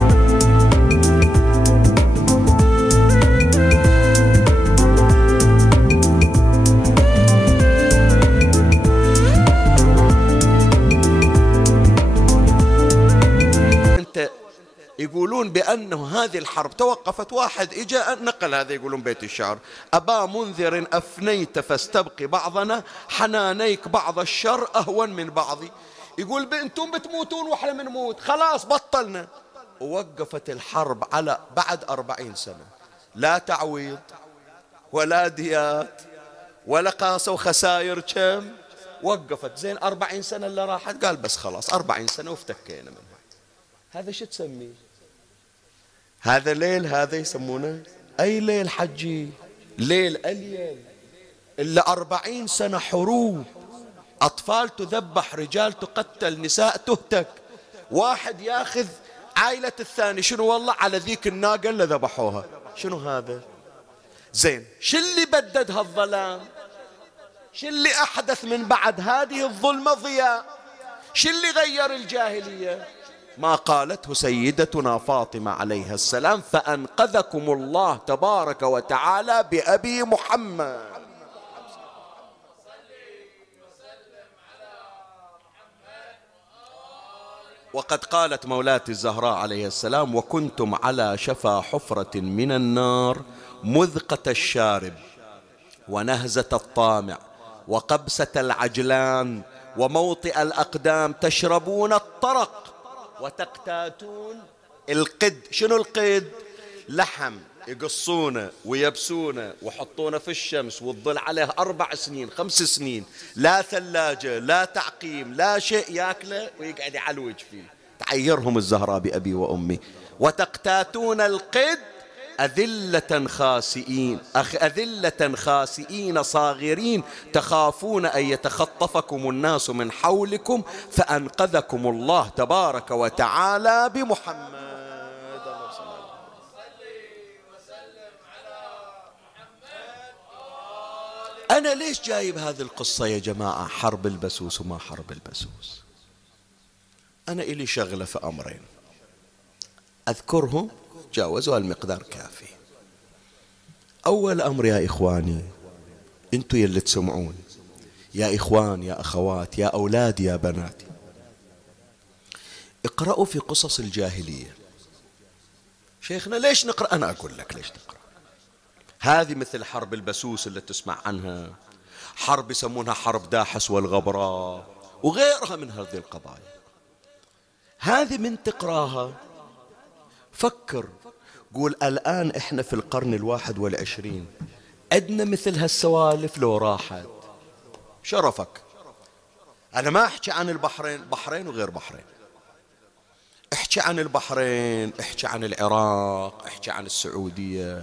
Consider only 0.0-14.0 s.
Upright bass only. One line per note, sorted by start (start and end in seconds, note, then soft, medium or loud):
0.00 0.34 A1 medium
0.41 0.91 A1 medium
0.91 1.28 E2 medium
1.34 1.86 A1 loud
1.84 1.93 A2 medium
2.15 2.47 G1 medium
2.47 2.84 A1 medium
2.91 3.41 A1 medium
3.41 3.78 E2 medium
3.85 4.36 A1 medium
4.34 4.43 A2 medium
4.66 4.97 G1 loud
4.97 5.34 A1 medium
5.41 5.91 A1 medium
5.91 6.28 E2 medium
6.35 6.74 A1 loud
6.84 7.17 A1 medium
7.16 7.34 A2 loud
7.47 7.55 A1 medium
7.91 8.41 A1 medium
8.41 8.77 E2 medium
8.84 9.36 A1 medium
9.35 9.43 A2 medium
9.65 9.97 G1 medium
9.97 10.34 A1 medium
10.41 10.91 A1 medium
10.91 11.28 E2 medium
11.35 11.86 A1 loud
11.84 11.93 A2 medium
12.15 12.47 G1 medium
12.47 12.84 A1 medium
12.91 13.40 A1 medium
13.40 13.77 E2 medium
13.85 13.96 A1 medium